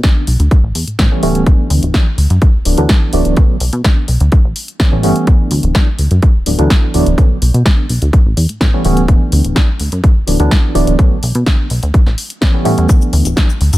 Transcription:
0.03 D3 F#3 A3 B3 D4, kick, snare, closed hi-hat
0.27 B1, open hi-hat
0.40 D2, closed hi-hat
0.51 kick, closed hi-hat
0.64 A1
0.75 E2, open hi-hat
0.87 A2, closed hi-hat
0.99 A2 E3 G3 A3 B3 C#4, kick, snare, closed hi-hat
1.11 E3 G3 A3 B3 C#4
1.23 D1 E3 G3 A3 B3 C#4, open hi-hat
1.35 closed hi-hat
1.46 E3, kick, closed hi-hat
1.70 D2, open hi-hat
1.83 D1, closed hi-hat
1.94 E3 F#3 A3 B3 D4, kick, snare, closed hi-hat
2.18 D2, open hi-hat
2.30 F#2, closed hi-hat
2.42 kick, closed hi-hat
2.54 D1
2.65 D1 E3 F#3 A3 B3 D4, open hi-hat
2.78 D2 E3 F#3 A3 B3 D4, closed hi-hat
2.89 kick, snare, closed hi-hat
3.13 D1 E3 F#3 A3 B3 D4, open hi-hat
3.25 D1, closed hi-hat
3.37 D3 F#3 A3 B3 C#4, kick, closed hi-hat
3.49 B1
3.60 B1, open hi-hat
3.73 B2, closed hi-hat
3.84 D3 F#3 A3 B3 D4, kick, snare, closed hi-hat
4.08 B1, open hi-hat
4.20 D2, closed hi-hat
4.32 kick, closed hi-hat
4.44 A1
4.56 open hi-hat
4.68 closed hi-hat
4.79 E3 G3 A3 B3 C#4, kick, snare, closed hi-hat
4.92 A1 E3 G3 A3 B3 C#4
5.03 G1 E3 G3 A3 B3 C#4, open hi-hat
5.16 closed hi-hat
5.27 kick, closed hi-hat
5.51 D2, open hi-hat
5.63 D1, closed hi-hat
5.75 E3 F#3 A3 B3 D4, kick, snare, closed hi-hat
5.99 D2, open hi-hat
6.11 F#2, closed hi-hat
6.22 kick, closed hi-hat
6.35 D1
6.46 D1 E3 F#3 A3 B3 D4, open hi-hat
6.58 D2 E3 F#3 A3 B3 D4, closed hi-hat
6.70 kick, snare, closed hi-hat
6.94 D1 E3 F#3 A3 B3 D4, open hi-hat
7.06 D1, closed hi-hat
7.18 D3 F#3 A3 B3 C#4, kick, closed hi-hat
7.31 B1
7.42 B1, open hi-hat
7.54 B2, closed hi-hat
7.65 D3 F#3 A3 B3 D4, kick, snare, closed hi-hat
7.89 B1, open hi-hat
8.02 D2, closed hi-hat
8.13 kick, closed hi-hat
8.26 A1
8.37 E2, open hi-hat
8.49 closed hi-hat
8.61 A2 E3 G3 A3 B3 C#4, kick, snare, closed hi-hat
8.73 E3 G3 A3 B3 C#4
8.85 D1 E3 G3 A3 B3 C#4, open hi-hat
8.97 closed hi-hat
9.08 E3 A3, kick, closed hi-hat
9.32 D2, open hi-hat
9.45 D1, closed hi-hat
9.55 E3 F#3 A3 B3 D4, kick, snare, closed hi-hat
9.80 D2, open hi-hat
9.92 F#2, closed hi-hat
10.04 kick, closed hi-hat
10.16 D1
10.27 D1 E3 F#3 A3 B3 D4, open hi-hat
10.39 D2 E3 F#3 A3 B3 D4, closed hi-hat
10.51 kick, snare, closed hi-hat
10.75 D1 E3 F#3 A3 B3 D4, open hi-hat
10.87 D1, closed hi-hat
10.99 F#3 A3 B3 C#4, kick, closed hi-hat
11.11 B1
11.23 B1, open hi-hat
11.35 B2, closed hi-hat
11.46 D3 F#3 A3 B3 D4, kick, snare, closed hi-hat
11.70 B1, open hi-hat
11.83 D2, closed hi-hat
11.94 kick, closed hi-hat
12.06 A1, snare
12.18 open hi-hat
12.30 closed hi-hat
12.41 E3 G3 A3 B3 C#4, kick, snare, closed hi-hat
12.53 E3 G3 A3 B3 C#4
12.64 A2 E3 G3 A3 B3 C#4, open hi-hat
12.78 E2, closed hi-hat
12.88 E3 F#3 A3, kick, closed hi-hat, cabasa
13.02 cabasa
13.13 D2, open hi-hat
13.25 D1, closed hi-hat, cabasa
13.36 E3 F#3 A3 B3 D4, kick, snare, closed hi-hat, cabasa
13.50 cabasa
13.61 D2, open hi-hat
13.73 F#2, closed hi-hat, cabasa

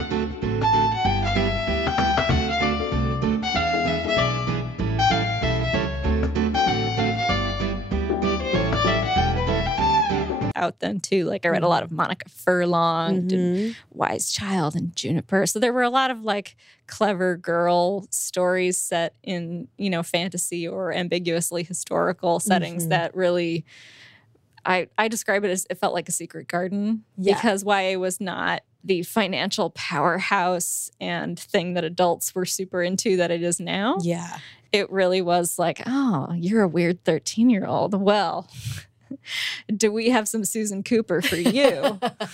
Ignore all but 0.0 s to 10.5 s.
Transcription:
Already playing: D2
0.10 D3 A3 C4 F#4 A4, cajon slap
0.31 cajon slap
0.42 A1 D3 A3 C4 F#4 A4, cajon slap
0.61 A5, cajon slap
0.73 D3 A3 C4 F#4 A4, cajon slap
0.93 F#5, cajon slap
1.04 G1 G3 B3 E4 G4 G5, cajon slap
1.24 F5
1.35 G3 B3 E4 G4 E5, cajon slap
1.56 cajon slap
1.67 D2 G3 B3 E4 G4
1.87 G5, cajon slap
1.98 G3 B3 E4 G4, cajon slap
2.17 E5, cajon slap
2.29 D2 D3 A3 C4 F#4 A4 F#5, cajon bass
2.49 F5
2.60 D3 A3 C4 F#4 A4 D5, cajon slap
2.79 A3 C4 D4 F#4 A4, cajon slap
2.92 C2 D3 A3 C4 F#4 A4, cajon slap
3.22 D2 D3 A3 C4 F#4 A4, cajon slap
3.42 F#5, cajon slap
3.54 E2 E3 B3 D4 G#4 F5, cajon slap
3.73 G#3 B3 D4 E4 G#4
3.85 E3 B3 D4 G#4 E5, cajon slap
4.04 G#3 B3 D4 E4 G#4 E5, cajon slap
4.16 B1 E3 B3 D4 G#4 D5, cajon slap
4.47 E3 B3 D4 G#4, cajon slap
4.78 A1 E3 G3 C#4 E4 A4, cajon slap
4.99 G5
5.10 A1 E3 G3 C#4 E4 A4 F5, cajon slap
5.41 B1 E3 G3 C#4 E4 A4 E5, cajon slap
5.61 E5
5.73 C#2 E3 G3 C#4 E4 A4 C#5, cajon slap
6.04 D2 D3 A3 C4 F#4 A4, cajon slap
6.23 cajon slap
6.35 D3 A3 C4 F#4 A4, cajon slap
6.53 F#3 A3 C4 D4 F#4 G5, cajon slap
6.66 A1 D3 A3 C4 F#4 A4 F#5, cajon slap
6.97 D3 A3 C4 F#4 A4 F5, cajon slap
7.17 F5
7.28 G1 G3 B3 E4 G4 D5, cajon slap
7.60 G3 B3 E4 G4, cajon slap
7.91 D2 G3 B3 E4 G4, cajon slap
8.09 G3 B3 D4 E4 G4
8.22 G3 B3 E4 G4 D5, cajon slap
8.41 C5
8.52 A1 E3 G3 A3 C#4 E4 G4 A4 C#5, cajon slap
8.73 D5, cajon slap
8.83 E3 G3 A3 C#4 E4 G4 A4 E5, cajon slap
9.04 F#5, cajon slap
9.15 E1 E3 G3 C#4 E4 A4 G5, cajon slap
9.36 B4
9.47 E3 G3 C#4 E4 A4 E5, cajon slap
9.67 G5, cajon slap
9.78 D2 D3 G3 C4 D4 G4 A5, cajon slap
10.09 D3 G3 C4 D4 G4, cajon slap
10.29 G3 A3 C4 D4 G4
10.41 A1 D3 G3 C4 D4 G4, cajon slap

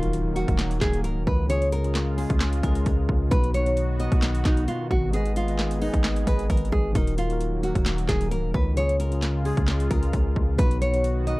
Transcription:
Already playing: D#1 D#3 F#3 A#3 D#4 F4 F#4 A#4, impact
0.00 D#3 D#4 F#4, closed hi-hat
0.05 A#4
0.13 closed hi-hat
0.33 D#3 D#4 F#4, closed hi-hat
0.39 A#4
0.48 D#1, kick, closed hi-hat
0.59 snare, clap, closed hi-hat
0.71 closed hi-hat
0.81 D#1 G#4, kick, snare, clap, closed hi-hat
0.93 closed hi-hat
1.04 C#1 A#4, closed hi-hat
1.16 D#1
1.27 C#2 B4, kick
1.47 C#3 G#3 C#4 F4 C#5, closed hi-hat
1.52 G#4
1.62 closed hi-hat
1.72 A#4, closed hi-hat
1.82 C#3 C#4 F4, closed hi-hat
1.87 G#4
1.95 snare, clap, closed hi-hat
2.15 C#3 C#4 F4 G#4, open hi-hat
2.21 G#4
2.30 C#2, kick, closed hi-hat
2.40 snare, clap, closed hi-hat
2.53 closed hi-hat
2.61 C#2 C#3 C#4 F4 A#4, kick, closed hi-hat
2.66 G#4
2.75 closed hi-hat
2.86 C#2, kick, closed hi-hat
3.09 C#2, kick
3.29 B1 B2 D#3 B3 D#4 F#4 B4, kick, closed hi-hat
3.34 F#4
3.44 closed hi-hat
3.54 C#5, closed hi-hat
3.64 B2 B3 D#4, closed hi-hat
3.69 F#4
3.77 closed hi-hat
3.97 B2 B3 D#4 D#5, closed hi-hat
4.03 F#4
4.12 B1, kick, closed hi-hat
4.22 snare, clap, closed hi-hat
4.35 closed hi-hat
4.45 B1 D#4, kick, snare, clap, closed hi-hat
4.57 closed hi-hat
4.68 F4, closed hi-hat
4.91 G#1 F#4, kick
5.11 G#3 B3 G#4 B4, closed hi-hat
5.16 D#5
5.26 closed hi-hat
5.36 F4, closed hi-hat
5.46 G#3 G#4 B4, closed hi-hat
5.51 D#5
5.59 snare, clap, closed hi-hat
5.71 closed hi-hat
5.79 G#3 D#4 G#4 B4, open hi-hat
5.84 D#5
5.94 G#1, kick, closed hi-hat
6.04 snare, clap, closed hi-hat
6.16 closed hi-hat
6.24 G#1 G#3 G#4 B4, kick, closed hi-hat
6.30 D#5
6.39 closed hi-hat
6.50 G#1 A#4, kick, closed hi-hat
6.57 closed hi-hat
6.65 closed hi-hat
6.72 G#1 G#4, kick
6.92 D#1 D#3 F#3 A#3 D#4 F#4, kick, closed hi-hat
6.98 A#4
7.07 closed hi-hat
7.18 F4, closed hi-hat
7.27 D#3 D#4 F#4, closed hi-hat
7.33 A#4
7.41 closed hi-hat
7.61 D#3 D#4 F#4, closed hi-hat
7.66 A#4
7.75 D#1, kick, closed hi-hat
7.86 snare, clap, closed hi-hat
7.98 closed hi-hat
8.08 D#1 G#4, kick, snare, clap, closed hi-hat
8.21 closed hi-hat
8.31 C#1 A#4, closed hi-hat
8.44 D#1
8.54 C#2 B4, kick
8.74 C#3 G#3 C#4 F4 C#5, closed hi-hat
8.80 G#4
8.89 closed hi-hat
9.00 A#4, closed hi-hat
9.09 C#3 C#4 F4, closed hi-hat
9.14 G#4
9.22 snare, clap, closed hi-hat
9.42 C#3 C#4 F4 G#4, open hi-hat
9.48 G#4
9.57 C#2, kick, closed hi-hat
9.68 snare, clap, closed hi-hat
9.80 closed hi-hat
9.88 C#2 C#3 C#4 F4 A#4, kick, closed hi-hat
9.93 G#4
10.03 closed hi-hat
10.13 C#2, kick, closed hi-hat
10.36 C#2, kick
10.56 B1 B2 D#3 B3 D#4 F#4 B4, kick, closed hi-hat
10.62 F#4
10.71 closed hi-hat
10.82 C#5, closed hi-hat
10.91 B2 B3 D#4, closed hi-hat
10.96 F#4
11.04 closed hi-hat
11.24 B2 B3 D#4 D#5, closed hi-hat
11.30 F#4

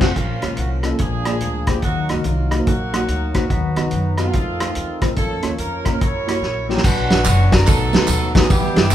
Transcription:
Already playing: A3 C4 F4 C5
0.00 F1 A3 C4 F4 F#4 C5, kick, snare, crash
0.15 A#1 A#2 F3 A#3 C#4 F4 A#4, kick, closed hi-hat
0.42 C#2 A#3 C#4 F4 C#5, cross-stick, closed hi-hat
0.57 C2 F#4, closed hi-hat
0.83 A#3 C#4 F4 A4 D#5, cross-stick, closed hi-hat
0.92 A#3 C#4 F4 A4
0.99 A#1 A#2 F3 G#3 A#3 D4 F4 G#4, kick, closed hi-hat
1.25 A#3 F4 G#4 D5, cross-stick, closed hi-hat
1.41 D2, closed hi-hat
1.67 A#3 F4 G4 G#4 C5, kick, cross-stick, closed hi-hat
1.82 D#2 D#3 F#3 A#3 D#4 F#4 A4, kick, closed hi-hat
1.88 A#4
2.09 C#2 A#3 D#4 F#4 D#5, cross-stick, closed hi-hat
2.24 C2 A#3 F4, closed hi-hat
2.51 A#3 D#4 F#4 D#5, cross-stick, closed hi-hat
2.59 A#3 D#4 F#4 C5
2.67 A#1 A#3 D#4 F#4, kick, closed hi-hat
2.93 A#3 D#4 F#4 F#5, cross-stick, closed hi-hat
3.08 D2, closed hi-hat
3.34 A#3 B3 D#4 F#4 C5, kick, cross-stick, closed hi-hat
3.50 D#2 D#3 F#3 B3 D#4 B4, kick, closed hi-hat
3.76 C#2 B3 D#4 F#4 D#5, cross-stick, closed hi-hat
3.91 F#2, closed hi-hat
4.18 A3 B3 C4 D#4 F4 F#4 D#5, cross-stick, closed hi-hat
4.27 B3 D#4 F#4 F#5
4.33 F2 D#3 A3 C4 D#4 F4 A4, kick, closed hi-hat
4.60 A3 D#4 F4 C5, cross-stick, closed hi-hat
4.75 E2, closed hi-hat
5.01 A3 D#4 F4 C5, kick, cross-stick, closed hi-hat
5.16 F2 F3 A#3 C#4 F4 A4 C#5, kick, closed hi-hat
5.42 D#2 A#3 C#4 F4 C#5, cross-stick, closed hi-hat
5.52 A4
5.58 F2 C#4 F4 A#4, closed hi-hat
5.85 A#3 C#4 F4 A#4, kick, cross-stick, closed hi-hat
5.93 A#3 C#4 F4 A#4 C#5
5.99 F#2 F#3 C#4 E4 A#4 C#5, kick, closed hi-hat
6.27 A#3 E4 F#4 C#5, cross-stick, closed hi-hat
6.42 A#1, snare
6.68 A#3 E4 F#4 G4 A#4 C#5, snare
6.77 snare
6.83 B1 B2 F#3 B3 D4 F#4, kick, crash, tambourine
7.10 A#1 D4 F#4 B4, snare, ride, tambourine
7.25 F#1, clap, ride, tambourine
7.51 D4 F#4 A#4 D5, kick, snare, ride, tambourine
7.66 B1 B2 D#3 F#3 A3 B3 D#4 F#4 A4, kick, clap, ride, tambourine
7.93 D#2 A3 B3 D#4 F#4 B4, snare, ride, tambourine
8.08 D#2, clap, ride, tambourine
8.35 A3 B3 D#4 F#4 G#4 B4, kick, snare, ride, tambourine
8.49 E2 E3 G3 B3 E4 G4, kick, ride, tambourine
8.75 G2 B3 E4 G4, snare, ride, tambourine
8.91 B1, clap, ride, tambourine

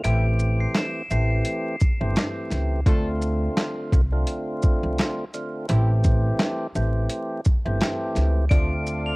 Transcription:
0.04 A1 E3 G3 A3 C4 E4 G4 D7, closed hi-hat
0.39 shaker
0.60 C7
0.75 E7, snare, clap, closed hi-hat
1.11 A1 E3 A3 C4 G4 C7, shaker
1.45 closed hi-hat
1.80 kick, shaker
2.01 G1 E3 A3 C4 G4
2.16 snare, clap, closed hi-hat
2.51 C#2, snare, closed hi-hat, shaker
2.86 D2 D3 A3 C4 D4 F4 A4, kick, closed hi-hat
3.22 shaker
3.57 snare, clap, closed hi-hat
3.92 C2, kick, shaker
4.12 D3 A3 C4 F4
4.27 closed hi-hat
4.63 kick, shaker
4.83 C2
4.98 snare, clap, closed hi-hat
5.34 D3 A3 C4 F4, closed hi-hat, shaker
5.69 A1 E3 G3 A3 C4 E4 G4, closed hi-hat
6.04 kick, closed hi-hat, shaker
6.39 snare, clap, closed hi-hat
6.75 A1 E3 A3 C4 G4, shaker
7.09 closed hi-hat
7.45 kick, shaker
7.65 G1 E3 A3 C4 G4
7.81 snare, clap, closed hi-hat
8.15 C#2, snare, closed hi-hat, shaker
8.49 D2 D3 F3 A3 C4 D4 F4 A4 D5 F5 C6 D7, kick, closed hi-hat
8.86 shaker
9.06 F7

